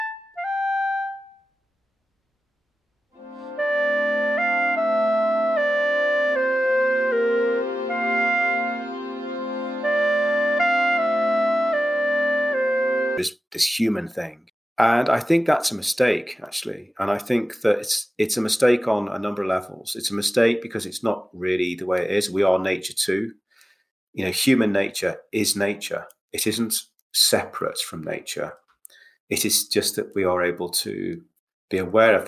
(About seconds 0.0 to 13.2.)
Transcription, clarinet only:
0, 0, Header, 1, 2, 480
1, 0, Start_track
1, 0, Key_signature, -1, "minor"
1, 0, Tempo, 500000
1, 12650, End_track
2, 0, Start_track
2, 0, Title_t, "Clarinet"
2, 0, Program_c, 0, 71
2, 0, Note_on_c, 0, 81, 90
2, 157, Note_off_c, 0, 81, 0
2, 355, Note_on_c, 0, 77, 59
2, 423, Note_on_c, 0, 79, 90
2, 438, Note_off_c, 0, 77, 0
2, 1163, Note_off_c, 0, 79, 0
2, 3442, Note_on_c, 0, 74, 98
2, 4205, Note_on_c, 0, 77, 98
2, 4220, Note_off_c, 0, 74, 0
2, 4565, Note_off_c, 0, 77, 0
2, 4578, Note_on_c, 0, 76, 104
2, 5348, Note_on_c, 0, 74, 97
2, 5362, Note_off_c, 0, 76, 0
2, 6105, Note_on_c, 0, 72, 94
2, 6119, Note_off_c, 0, 74, 0
2, 6837, Note_on_c, 0, 70, 85
2, 6851, Note_off_c, 0, 72, 0
2, 7305, Note_off_c, 0, 70, 0
2, 7580, Note_on_c, 0, 77, 92
2, 8638, Note_off_c, 0, 77, 0
2, 9448, Note_on_c, 0, 74, 104
2, 10129, Note_off_c, 0, 74, 0
2, 10173, Note_on_c, 0, 77, 115
2, 10542, Note_on_c, 0, 76, 111
2, 10557, Note_off_c, 0, 77, 0
2, 11262, Note_on_c, 0, 74, 102
2, 11276, Note_off_c, 0, 76, 0
2, 12038, Note_on_c, 0, 72, 93
2, 12053, Note_off_c, 0, 74, 0
2, 12650, Note_off_c, 0, 72, 0
2, 12650, End_track
0, 0, End_of_file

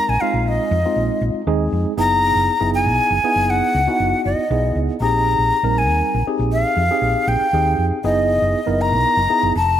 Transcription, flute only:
0, 0, Header, 1, 2, 480
1, 0, Start_track
1, 0, Tempo, 504202
1, 447, Time_signature, 6, 3, 24, 8
1, 9323, End_track
2, 0, Start_track
2, 0, Title_t, "Flute"
2, 0, Program_c, 0, 73
2, 0, Note_on_c, 0, 82, 95
2, 88, Note_on_c, 0, 80, 84
2, 102, Note_off_c, 0, 82, 0
2, 197, Note_on_c, 0, 77, 86
2, 211, Note_off_c, 0, 80, 0
2, 460, Note_on_c, 0, 75, 82
2, 474, Note_off_c, 0, 77, 0
2, 1175, Note_off_c, 0, 75, 0
2, 1895, Note_on_c, 0, 82, 117
2, 2575, Note_off_c, 0, 82, 0
2, 2614, Note_on_c, 0, 80, 101
2, 3333, Note_on_c, 0, 78, 98
2, 3347, Note_off_c, 0, 80, 0
2, 4043, Note_off_c, 0, 78, 0
2, 4049, Note_on_c, 0, 75, 78
2, 4552, Note_off_c, 0, 75, 0
2, 4770, Note_on_c, 0, 82, 97
2, 5504, Note_on_c, 0, 80, 80
2, 5519, Note_off_c, 0, 82, 0
2, 5961, Note_off_c, 0, 80, 0
2, 6214, Note_on_c, 0, 77, 88
2, 6931, Note_on_c, 0, 79, 84
2, 6946, Note_off_c, 0, 77, 0
2, 7470, Note_off_c, 0, 79, 0
2, 7658, Note_on_c, 0, 75, 95
2, 8390, Note_on_c, 0, 82, 98
2, 8404, Note_off_c, 0, 75, 0
2, 9099, Note_off_c, 0, 82, 0
2, 9105, Note_on_c, 0, 81, 102
2, 9323, Note_off_c, 0, 81, 0
2, 9323, End_track
0, 0, End_of_file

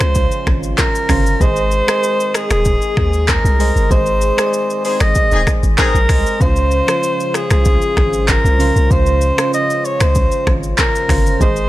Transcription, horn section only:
0, 0, Header, 1, 2, 480
1, 0, Start_track
1, 0, Tempo, 625000
1, 1081, Time_signature, 4, 2, 24, 8
1, 8970, End_track
2, 0, Start_track
2, 0, Title_t, "Horn section"
2, 0, Program_c, 0, 61
2, 3722, Note_on_c, 0, 68, 93
2, 3723, Note_on_c, 0, 60, 81
2, 3723, Note_on_c, 0, 63, 82
2, 3828, Note_off_c, 0, 60, 0
2, 3828, Note_off_c, 0, 63, 0
2, 3828, Note_off_c, 0, 68, 0
2, 4088, Note_on_c, 0, 60, 92
2, 4088, Note_on_c, 0, 63, 94
2, 4088, Note_on_c, 0, 68, 107
2, 4161, Note_off_c, 0, 60, 0
2, 4161, Note_off_c, 0, 63, 0
2, 4161, Note_off_c, 0, 68, 0
2, 4442, Note_on_c, 0, 60, 95
2, 4442, Note_on_c, 0, 63, 95
2, 4442, Note_on_c, 0, 68, 108
2, 4595, Note_off_c, 0, 60, 0
2, 4595, Note_off_c, 0, 63, 0
2, 4595, Note_off_c, 0, 68, 0
2, 8970, End_track
0, 0, End_of_file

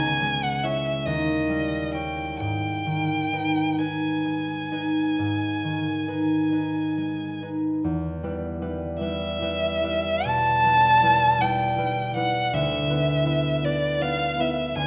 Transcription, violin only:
0, 0, Header, 1, 2, 480
1, 0, Start_track
1, 0, Key_signature, 5, "minor"
1, 0, Tempo, 846262
1, 846, Tempo, 924499
1, 1317, Time_signature, 12, 3, 24, 8
1, 2766, Tempo, 886263
1, 4205, Key_signature, 1, "minor"
1, 4206, Tempo, 798935
1, 6126, Tempo, 745342
1, 8585, End_track
2, 0, Start_track
2, 0, Title_t, "Violin"
2, 0, Program_c, 0, 40
2, 0, Note_on_c, 0, 80, 76
2, 245, Note_on_c, 0, 78, 58
2, 253, Note_off_c, 0, 80, 0
2, 361, Note_on_c, 0, 76, 62
2, 369, Note_off_c, 0, 78, 0
2, 601, Note_on_c, 0, 75, 60
2, 610, Note_off_c, 0, 76, 0
2, 1075, Note_off_c, 0, 75, 0
2, 1078, Note_on_c, 0, 79, 49
2, 1312, Note_off_c, 0, 79, 0
2, 1320, Note_on_c, 0, 79, 57
2, 2040, Note_on_c, 0, 80, 42
2, 2047, Note_off_c, 0, 79, 0
2, 3979, Note_off_c, 0, 80, 0
2, 4900, Note_on_c, 0, 76, 68
2, 5656, Note_on_c, 0, 81, 87
2, 5665, Note_off_c, 0, 76, 0
2, 6362, Note_on_c, 0, 79, 67
2, 6371, Note_off_c, 0, 81, 0
2, 6842, Note_off_c, 0, 79, 0
2, 6845, Note_on_c, 0, 78, 67
2, 7087, Note_on_c, 0, 76, 70
2, 7096, Note_off_c, 0, 78, 0
2, 7803, Note_on_c, 0, 74, 69
2, 7813, Note_off_c, 0, 76, 0
2, 8043, Note_on_c, 0, 77, 79
2, 8053, Note_off_c, 0, 74, 0
2, 8287, Note_on_c, 0, 76, 63
2, 8297, Note_off_c, 0, 77, 0
2, 8524, Note_off_c, 0, 76, 0
2, 8528, Note_on_c, 0, 80, 91
2, 8585, Note_off_c, 0, 80, 0
2, 8585, End_track
0, 0, End_of_file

